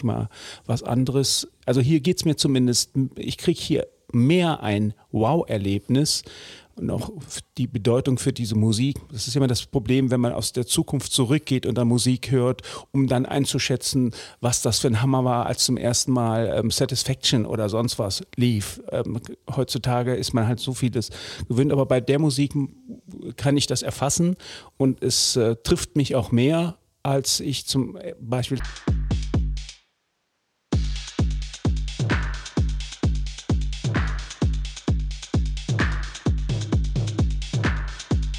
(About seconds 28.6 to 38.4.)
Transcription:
28.65 open hi-hat medium
28.76 closed hi-hat medium
28.88 kick loud
28.88 closed hi-hat medium
29.11 kick medium
29.11 open hi-hat loud
29.23 closed hi-hat medium
29.34 kick loud
29.34 closed hi-hat medium
29.57 open hi-hat medium
29.69 closed hi-hat medium
30.72 kick loud
30.72 closed hi-hat loud
30.72 crash loud
30.72 shaker medium
30.84 closed hi-hat medium
30.84 shaker soft
30.96 open hi-hat loud
31.07 closed hi-hat medium
31.07 shaker medium
31.19 kick loud
31.19 closed hi-hat loud
31.19 shaker medium
31.30 closed hi-hat medium
31.30 shaker soft
31.42 open hi-hat medium
31.53 closed hi-hat medium
31.53 shaker medium
31.65 kick loud
31.65 closed hi-hat loud
31.65 shaker medium
31.77 closed hi-hat medium
31.77 shaker soft
31.88 open hi-hat loud
32.00 closed hi-hat medium
32.00 mid tom medium
32.00 shaker medium
32.11 kick loud
32.11 clap loud
32.11 closed hi-hat loud
32.11 shaker soft
32.23 closed hi-hat medium
32.23 shaker soft
32.34 open hi-hat medium
32.46 closed hi-hat medium
32.46 shaker medium
32.57 kick loud
32.57 closed hi-hat loud
32.57 shaker medium
32.69 closed hi-hat medium
32.69 shaker soft
32.80 open hi-hat loud
32.92 closed hi-hat medium
32.92 shaker medium
33.03 kick loud
33.03 closed hi-hat loud
33.03 shaker soft
33.15 closed hi-hat medium
33.15 shaker soft
33.26 open hi-hat loud
33.38 closed hi-hat medium
33.38 shaker medium
33.49 kick loud
33.49 closed hi-hat loud
33.49 shaker medium
33.61 closed hi-hat medium
33.61 shaker soft
33.72 open hi-hat loud
33.84 closed hi-hat medium
33.84 mid tom medium
33.84 shaker medium
33.96 kick loud
33.96 clap loud
33.96 closed hi-hat loud
33.96 shaker medium
34.07 closed hi-hat medium
34.07 shaker soft
34.19 open hi-hat loud
34.30 closed hi-hat medium
34.30 shaker medium
34.42 kick loud
34.42 closed hi-hat loud
34.42 shaker medium
34.53 closed hi-hat medium
34.53 shaker soft
34.65 open hi-hat loud
34.77 closed hi-hat medium
34.77 shaker medium
34.88 kick loud
34.88 closed hi-hat loud
34.88 shaker medium
35.00 closed hi-hat medium
35.00 shaker soft
35.11 open hi-hat loud
35.23 closed hi-hat medium
35.23 shaker medium
35.34 kick loud
35.34 closed hi-hat loud
35.34 shaker medium
35.46 closed hi-hat medium
35.46 shaker soft
35.57 open hi-hat loud
35.69 closed hi-hat medium
35.69 mid tom medium
35.69 shaker medium
35.80 kick loud
35.80 clap loud
35.80 closed hi-hat medium
35.80 shaker medium
35.92 closed hi-hat medium
35.92 shaker soft
36.03 open hi-hat loud
36.15 closed hi-hat medium
36.15 shaker medium
36.26 kick loud
36.26 closed hi-hat loud
36.26 shaker medium
36.38 closed hi-hat medium
36.38 shaker soft
36.49 mid tom medium
36.49 open hi-hat loud
36.61 closed hi-hat medium
36.61 shaker medium
36.73 kick loud
36.73 closed hi-hat medium
36.73 shaker medium
36.84 closed hi-hat medium
36.84 shaker soft
36.96 mid tom medium
36.96 open hi-hat loud
37.07 closed hi-hat medium
37.07 shaker medium
37.19 kick loud
37.19 closed hi-hat medium
37.19 shaker medium
37.30 closed hi-hat medium
37.30 shaker soft
37.42 open hi-hat loud
37.53 closed hi-hat medium
37.53 mid tom loud
37.53 shaker medium
37.65 kick loud
37.65 clap loud
37.65 closed hi-hat medium
37.65 shaker medium
37.77 closed hi-hat medium
37.77 shaker soft
37.88 open hi-hat loud
38.00 closed hi-hat medium
38.00 shaker medium
38.11 kick loud
38.11 closed hi-hat medium
38.11 shaker medium
38.23 closed hi-hat soft
38.23 shaker soft
38.34 open hi-hat loud

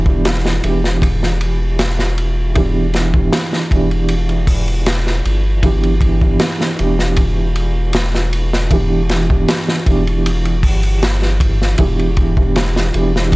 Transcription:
0.00 0.60 E1 loud
0.00 0.06 E3 medium
0.00 0.07 B3 medium
0.00 0.08 D4 medium
0.00 0.09 G4 loud
0.06 0.59 E3 medium
0.06 0.59 B3 medium
0.06 0.60 D4 medium
0.06 0.60 G4 medium
0.06 kick medium
0.25 snare loud
0.25 ride medium
0.46 snare medium
0.63 3.29 E1 medium
0.63 0.78 E3 medium
0.63 0.79 B3 medium
0.63 0.79 D4 medium
0.63 0.79 G4 medium
0.63 ride medium
0.84 snare soft
1.02 kick loud
1.02 ride medium
1.23 snare soft
1.41 ride medium
1.79 snare loud
1.79 ride medium
1.99 snare soft
2.18 ride medium
2.55 3.09 E3 medium
2.55 3.09 B3 medium
2.55 3.10 D4 medium
2.55 3.10 G4 medium
2.55 kick loud
2.55 ride medium
2.94 snare soft
2.94 ride medium
3.14 3.67 E3 medium
3.14 3.67 B3 medium
3.14 3.67 D4 medium
3.14 3.68 G4 medium
3.14 kick medium
3.33 snare loud
3.33 ride medium
3.53 snare soft
3.71 5.21 E1 medium
3.71 3.86 E3 medium
3.71 3.86 B3 medium
3.71 3.87 D4 medium
3.71 3.87 G4 medium
3.71 kick medium
3.71 ride medium
3.91 ride soft
4.08 ride medium
4.29 ride soft
4.47 kick medium
4.47 open hi-hat medium
4.68 ride soft
4.86 snare loud
4.86 ride medium
5.07 snare soft
5.25 6.37 G1 medium
5.25 ride medium
5.63 6.17 E3 medium
5.63 6.17 B3 medium
5.63 6.18 D4 medium
5.63 6.18 G4 loud
5.63 kick medium
5.63 ride medium
5.83 ride soft
6.01 kick medium
6.01 ride medium
6.21 6.74 E3 medium
6.21 6.75 B3 medium
6.21 6.75 D4 medium
6.21 6.75 G4 medium
6.21 kick medium
6.39 snare loud
6.39 ride medium
6.61 snare medium
6.78 9.45 E1 medium
6.78 6.94 E3 medium
6.78 6.94 B3 medium
6.78 6.94 D4 medium
6.78 6.95 G4 medium
6.78 ride medium
6.99 snare soft
7.16 kick loud
7.16 ride medium
7.56 ride medium
7.93 snare loud
7.93 ride medium
8.15 snare soft
8.33 ride medium
8.53 snare medium
8.71 9.25 E3 medium
8.71 9.25 B3 medium
8.71 9.25 D4 medium
8.71 9.26 G4 loud
8.71 kick loud
8.71 ride medium
9.09 snare medium
9.09 ride medium
9.29 9.82 E3 medium
9.29 9.82 B3 medium
9.29 9.83 D4 medium
9.29 9.83 G4 medium
9.29 kick medium
9.48 snare loud
9.48 ride medium
9.68 snare medium
9.86 10.65 E1 medium
9.86 10.01 E3 medium
9.86 10.02 B3 medium
9.86 10.02 D4 medium
9.86 10.02 G4 medium
9.86 kick medium
9.86 ride medium
10.07 ride soft
10.26 ride medium
10.45 ride soft
10.63 11.75 G1 medium
10.63 kick medium
10.63 open hi-hat medium
10.83 ride soft
11.03 snare medium
11.03 ride medium
11.22 snare soft
11.40 kick loud
11.40 ride medium
11.62 snare soft
11.78 12.91 E1 medium
11.78 12.32 E3 medium
11.78 12.33 B3 medium
11.78 12.33 D4 medium
11.78 12.33 G4 loud
11.78 kick loud
11.78 ride medium
11.99 ride soft
12.17 kick medium
12.17 ride medium
12.37 12.90 E3 medium
12.37 12.90 B3 medium
12.37 12.90 D4 medium
12.37 12.91 G4 medium
12.37 kick medium
12.56 snare loud
12.56 ride medium
12.76 snare medium
12.94 13.36 E1 medium
12.94 13.09 E3 medium
12.94 13.09 B3 medium
12.94 13.10 D4 medium
12.94 13.10 G4 loud
12.94 ride medium
13.16 snare soft
13.32 kick loud

